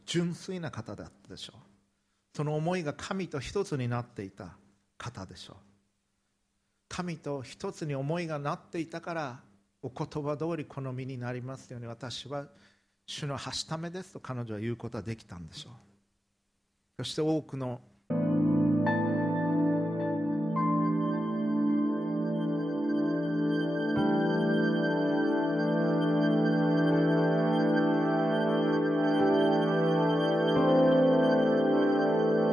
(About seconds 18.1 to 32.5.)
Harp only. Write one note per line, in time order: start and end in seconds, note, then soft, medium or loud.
18.10 20.62 B3 medium
18.10 18.47 C4 medium
18.86 20.79 A5 medium
20.56 23.40 C6 medium
23.96 27.86 G3 medium
26.92 29.41 A4 soft
29.20 32.03 G4 medium
30.55 32.53 C4 medium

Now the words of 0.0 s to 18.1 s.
純粋な方だったでしょう。その思いが神と一つになっていた方でしょう。神と一つに思いがなっていたからお言葉通りこの身になりますように私は主のはしためですと彼女は言うことはできたんでしょう。そして多くの